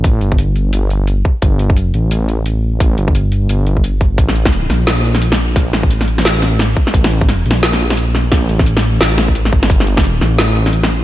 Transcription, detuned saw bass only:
Already playing: A1
0.21 G1
0.73 G1
1.42 G1
1.94 A1
2.98 G1
3.49 G1
4.18 A1
4.70 A#1
5.73 A1
6.25 A1
6.94 A1
7.46 A#1
8.49 A1
9.01 A1
9.49 G#1
9.70 G1
10.22 A1

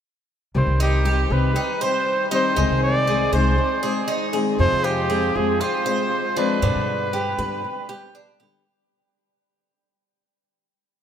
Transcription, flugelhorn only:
0.57 C5
0.82 G4
1.32 B4
1.83 C5
2.35 C5
2.83 D5
3.34 C5
4.60 C5
4.85 G4
5.36 G#4
5.61 C5
6.38 B4

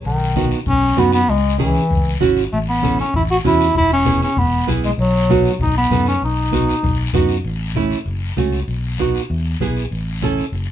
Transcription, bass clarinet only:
0.06 D#3
0.68 C#4
0.99 B3
1.14 B3
1.30 G#3
1.59 E3
2.52 A3
2.69 B3
3.00 C#4
3.16 E4
3.31 F#4
3.47 E4
3.77 E4
3.93 C#4
4.23 C#4
4.38 B3
4.85 G#3
5.01 F#3
5.63 D#4
5.78 B3
6.08 C#4
6.25 D#4

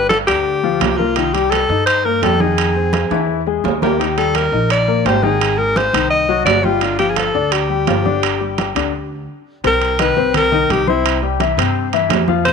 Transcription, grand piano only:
Already playing: G3 G4
0.28 D3 D4
0.63 F3 F4
0.99 A#3 A#4
1.16 D#3 D#4
1.34 G3 G4
1.70 D#4 D#5
2.05 A#3 A#4
2.22 G3 G4
2.40 D#3 D#4
2.75 C4 C5
3.11 E3 E4
3.47 G#3 G#4
3.82 A#3 A#4
3.99 D#3 D#4
4.17 G3 G4
4.53 D#4 D#5
4.88 A#3 A#4
5.06 G3 G4
5.23 D#3 D#4
5.58 G#3 G#4
5.94 D#3 D#4
6.29 F#3 F#4
6.64 G3 G4
6.82 D3 D4
6.99 F3 F4
7.34 D4 D5
7.69 G3 G4
7.87 F3 F4
8.05 D3 D4
8.41 G3 G4
8.76 D3 D4
9.64 C3 C4 C5
9.99 D#3 D#4 D#5
10.17 C3 C4 C5
10.52 D#3 D#4 D#5
10.87 C4 C5 C6
11.22 G3 G4 G5
11.40 E3 E4 E5
11.58 C3 C4 C5
11.93 E3 E4 E5
12.28 F3 F4 F5
12.45 C3 C4 C5

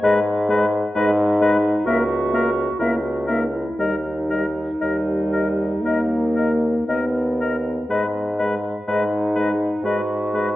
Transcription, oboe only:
0.04 B4
0.49 B4
0.95 B4
1.42 B4
1.87 A#4
2.34 A#4
2.79 A#4
3.27 A#4
3.80 A#4
4.30 A#4
4.81 A#4
5.32 A#4
5.85 A#4
6.36 A#4
6.89 A#4
7.41 A#4
7.90 B4
8.39 B4
8.88 B4
9.36 B4
9.85 B4
10.34 B4

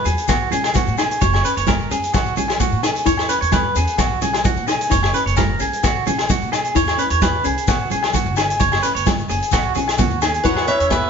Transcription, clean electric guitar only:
0.05 G#4
0.29 F#4
0.52 G#4
0.75 F#4
0.99 G#4
1.21 C#5
1.45 B4
1.57 C#5
1.68 A#4
1.91 G#4
2.14 F#4
2.37 G#4
2.60 F#4
2.83 G#4
3.06 C#5
3.29 B4
3.41 C#5
3.53 B4
3.77 G#4
3.99 F#4
4.22 G#4
4.45 F#4
4.68 G#4
4.91 C#5
5.14 B4
5.26 C#5
5.37 A#4
5.60 G#4
5.84 F#4
6.07 G#4
6.30 F#4
6.52 G#4
6.76 C#5
6.99 B4
7.11 C#5
7.22 B4
7.45 G#4
7.69 F#4
7.91 G#4
8.14 F#4
8.37 G#4
8.60 C#5
8.83 B4
8.95 C#5
9.29 G#4
9.53 F#4
9.75 G#4
9.99 F#4
10.22 G#4
10.45 C#5
10.68 B4
10.81 C#5
10.92 B4

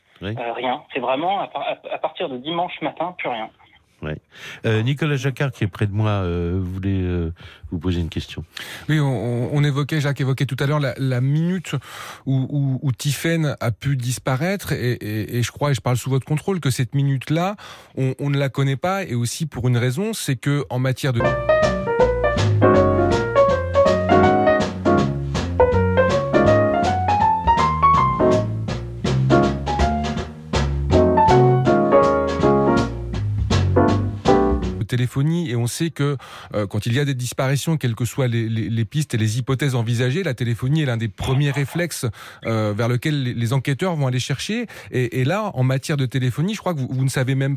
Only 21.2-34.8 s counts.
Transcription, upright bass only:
21.24 A#1
21.62 B1
21.86 muted upright bass stroke
21.99 A#1
22.36 G#1
22.74 F#1
23.11 A#1
23.48 F2
23.86 F#2
24.22 G#2
24.47 muted upright bass stroke
24.60 F#2
24.97 C#2
25.35 F2
25.72 F#2
26.08 C#2
26.44 G#2
26.70 muted upright bass stroke
26.82 F#2
27.20 F2
27.57 D#2
27.94 C2
28.07 A1
28.19 F1
28.31 A1
28.68 A#1
29.04 C2
29.42 C#2
29.79 D2
30.16 D#2
30.53 C#2
30.90 F2
31.27 C3
31.65 A#2
32.02 D#2
32.39 C#2
32.76 A#1
33.13 G#1
33.50 F#1
33.88 G1
34.13 muted upright bass stroke
34.26 B1
34.62 F#2

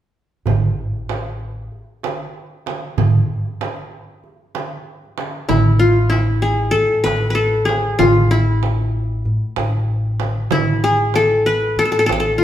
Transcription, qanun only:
5.49 E4
5.79 F4
6.10 E4
6.42 G#4
6.71 A4
7.04 B4
7.30 B4
7.35 A4
7.65 G#4
7.99 F4
8.31 E4
10.52 E4
10.84 G#4
11.15 A4
11.46 B4
11.79 A4
11.85 A4
11.92 A4
11.99 A4
12.06 A4
12.12 A4
12.20 A4
12.38 F4

